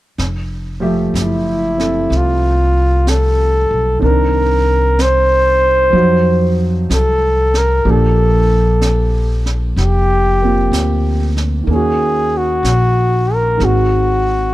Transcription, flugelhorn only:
1.17 E4
2.17 F4
3.09 A4
4.01 A4 A#4
5.01 C5
6.94 A4
7.58 A#4
7.90 A4
9.79 G4
11.72 G#4
12.37 F#4
13.34 A#4
13.65 F#4

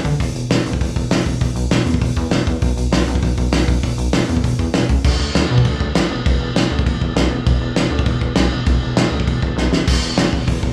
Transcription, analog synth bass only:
0.05 D3
0.20 E1
0.35 E1
0.50 E1
0.67 E1
0.81 E1
0.96 E1
1.11 E1
1.26 E1
1.41 E1
1.55 B1
1.70 E1
1.85 E2
2.01 E1
2.17 E2
2.31 E1
2.47 E2
2.62 B1
2.77 B1
2.92 B1
3.07 B1
3.23 B1
3.38 B1
3.52 B1
3.68 B1
3.83 E1
3.98 B1
4.13 E1
4.29 E2
4.44 E1
4.59 E2
4.74 E1
4.90 C#2
5.05 D2
5.19 D2
5.35 D2
5.51 B2
5.65 D2
5.80 D2
5.95 A1
6.10 E1
6.26 E1
6.40 E1
6.55 E1
6.71 D2
6.86 E1
7.01 E1
7.16 B1
7.30 E1
7.46 E1
7.61 E1
7.76 E1
7.91 D2
8.06 E1
8.22 E1
8.36 B1
8.52 E1
8.66 E1
8.82 E1
8.96 E1
9.11 D2
9.27 E1
9.42 E1
9.56 B1
9.71 E1
9.88 E1
10.01 E1
10.17 E1
10.33 E1
10.47 E1
10.62 E1

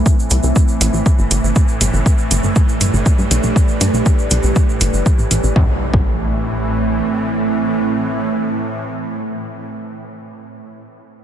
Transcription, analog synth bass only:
0.31 C2
0.44 C2
0.81 A1
0.93 A1
1.19 G1
1.31 G1
1.43 G1
1.81 G1
1.94 G1
2.31 G1
2.44 G1
2.81 G1
2.94 G1
3.19 G2
3.31 B1
3.44 B1
3.81 G2
3.94 B1
4.31 B1
4.44 B1
4.81 G1
4.94 G1
5.19 A1
5.31 A1
5.44 A1
5.56 A1
5.94 A1

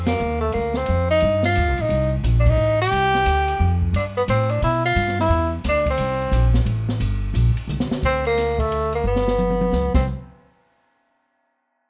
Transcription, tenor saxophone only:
0.08 A#3
0.41 A3
0.54 A#3
0.77 C4
1.11 D#4
1.45 F4
1.81 D#4
2.40 D4
2.49 D#4
2.82 G4
3.96 D4
4.17 B3
4.30 C4
4.51 D4
4.64 E4
4.86 F4
5.21 E4
5.69 D4
5.90 C4
8.05 C4
8.27 A#3
8.60 A3
8.95 A#3
9.07 B3
9.95 C4

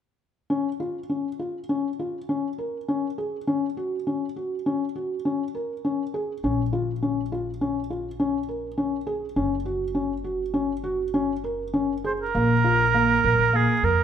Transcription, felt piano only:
0.50 C#4
0.80 F4
1.09 C#4
1.39 F4
1.69 C#4
1.99 F4
2.29 C#4
2.58 A#4
2.88 C#4
3.18 G#4
3.47 C#4
3.77 F#4
4.07 C#4
4.36 F#4
4.66 C#4
4.96 F#4
5.25 C#4
5.55 A#4
5.85 C#4
6.14 G#4
6.44 C#4
6.73 F4
7.02 C#4
7.32 F4
7.61 C#4
7.90 F4
8.20 C#4
8.49 A#4
8.78 C#4
9.07 G#4
9.36 C#4
9.66 F#4
9.95 C#4
10.24 F#4
10.54 C#4
10.84 F#4
11.14 C#4
11.44 A#4
11.74 C#4
12.04 G#4
12.35 A#3
12.64 F4
12.94 A#3
13.24 A#4
13.53 A#3
13.83 A#4

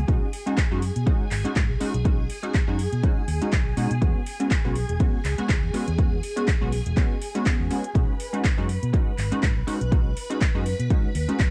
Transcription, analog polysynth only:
0.08 G#3 C#4 D#4 F#4
0.46 G#3 C#4 D#4 F#4
0.71 G#3 C#4 D#4 F#4
1.06 G#3 C#4 D#4 F#4
1.44 G#3 C#4 D#4 F#4
1.80 G#3 C#4 D#4 F#4
2.05 G#3 C#4 D#4 F#4
2.43 G#3 C#4 D#4 F#4
2.67 G#3 C#4 D#4 F#4
3.03 G#3 C#4 D#4 F#4
3.41 G#3 C#4 D#4 F#4
3.77 G#3 C#4 D#4 F#4
4.01 G#3 B3 C#4 F#4
4.40 G#3 B3 C#4 F#4
4.64 G#3 B3 C#4 F#4
5.00 G#3 B3 C#4 F#4
5.38 G#3 B3 C#4 F#4
5.73 G#3 B3 C#4 F#4
5.98 G#3 B3 C#4 F#4
6.36 G#3 B3 C#4 F#4
6.61 G#3 B3 C#4 F#4
6.97 G#3 B3 C#4 F#4
7.35 G#3 B3 C#4 F#4
7.71 G#3 B3 C#4 F#4
7.95 G#3 C#4 D#4 F#4
8.33 G#3 C#4 D#4 F#4
8.57 G#3 C#4 D#4 F#4
8.93 G#3 C#4 D#4 F#4
9.31 G#3 C#4 D#4 F#4
9.67 G#3 C#4 D#4 F#4
9.91 G#3 C#4 D#4 F#4
10.30 G#3 C#4 D#4 F#4
10.54 G#3 C#4 D#4 F#4
10.90 G#3 C#4 D#4 F#4
11.28 G#3 C#4 D#4 F#4

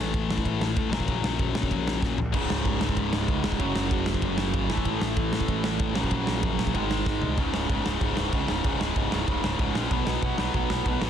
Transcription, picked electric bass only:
0.00 A1
0.14 A1
0.30 A1
0.45 A1
0.77 A2
0.92 A#1
1.08 A#1
1.24 A#1
1.40 A#1
1.56 A#1
1.71 A#1
2.02 A#2
2.18 A#1
2.34 C#1
2.50 C#1
2.65 C#1
2.81 C#1
2.96 C#1
3.28 C#2
3.44 C#1
3.60 F#1
3.76 F#1
3.91 F#1
4.07 F#1
4.22 F#1
4.54 G#1
4.70 A1
4.85 A1
5.01 A1
5.17 A1
5.33 A1
5.48 A1
5.80 A1
5.97 A#1
6.11 A#1
6.28 A#1
6.43 A#1
6.59 A#1
6.75 G#1
7.06 G#2
7.23 C2
7.38 C#1
7.54 C#1
7.69 C#1
7.86 C#1
8.01 C#1
8.18 C#1
8.33 C#2
8.49 C#1
8.64 C#1
8.81 C#1
8.96 C#1
9.13 C#1
9.28 C#1
9.44 C#1
9.59 C#1
9.76 A#1
9.91 B1
10.07 B1
10.22 B1
10.39 B1
10.55 B1
10.70 B1
10.86 B1
11.02 A1

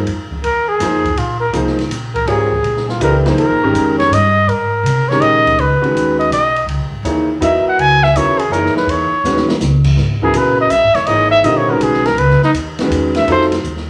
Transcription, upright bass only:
0.06 F2
0.31 muted upright bass stroke
0.44 D#2
0.80 F2
1.16 A#1
1.53 C2
1.89 A#1
2.25 G#1
2.63 A#1
3.00 C#2
3.36 D#2
3.49 A#1
3.62 G#1
3.73 F2
4.10 G2
4.47 G#2
4.83 C3
5.20 A#2
5.57 C#2
5.82 muted upright bass stroke
5.94 D#2
6.30 B1
6.67 C#2
6.79 B1
6.90 G#1
7.03 D#2
7.40 E2
7.65 muted upright bass stroke
7.78 C#2
8.14 D#2
8.50 F#2
8.75 muted upright bass stroke
8.86 E2
9.12 muted upright bass stroke
9.24 D#2
9.48 muted upright bass stroke
9.60 C#2
9.96 G#1
10.33 A#1
10.70 B1
10.82 G#1
10.94 E1
11.06 G#1
11.43 A#1
11.80 B1
12.17 C#2
12.41 muted upright bass stroke
12.53 D#2
12.90 E2
13.27 F2
13.64 D#2

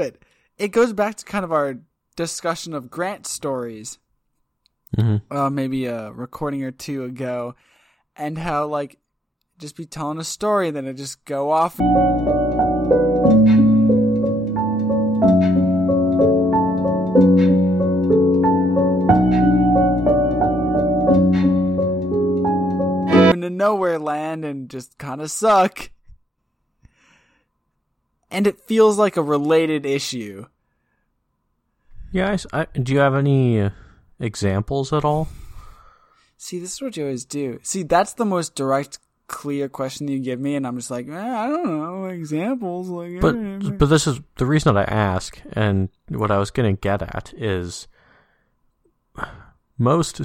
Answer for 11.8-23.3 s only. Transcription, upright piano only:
Already playing: B1 D4 F#5
11.95 C#5
12.27 D5
12.59 F#5
12.91 B4 D5
13.24 A2 C#5
13.57 C#4
13.89 B4
14.23 C#5
14.56 A5
14.89 C#5
15.22 F#2 E5
15.55 C#4
15.88 C#5
16.19 A4 C#5
16.53 A5
16.84 C#5
17.15 F#2 B4
17.48 C#4
17.80 C#5
18.10 A4
18.43 A5
18.76 C#5
19.09 B1 F#5
19.42 D4
19.75 C#5
20.06 D5
20.41 F#5
20.75 D5
21.07 F#2 C#5
21.43 C#4
21.78 C#5
22.11 G#4
22.45 G#5
22.79 C#5
23.13 F#2

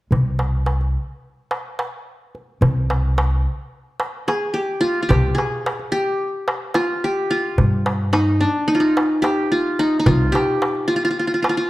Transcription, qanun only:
4.28 G#4
4.54 G4
4.81 F4
5.03 F4
5.09 G4
5.35 G#4
5.92 G4
6.75 F4
7.04 G4
7.31 F4
8.13 D#4
8.40 D4
8.68 D#4
8.75 F4
8.80 D#4
9.22 G4
9.52 F4
9.79 D#4
9.99 D#4
10.06 F4
10.32 G4
10.88 F4
10.96 F4
11.05 F4
11.11 F4
11.19 F4
11.27 F4
11.34 F4
11.42 F4
11.49 F4
11.57 F4

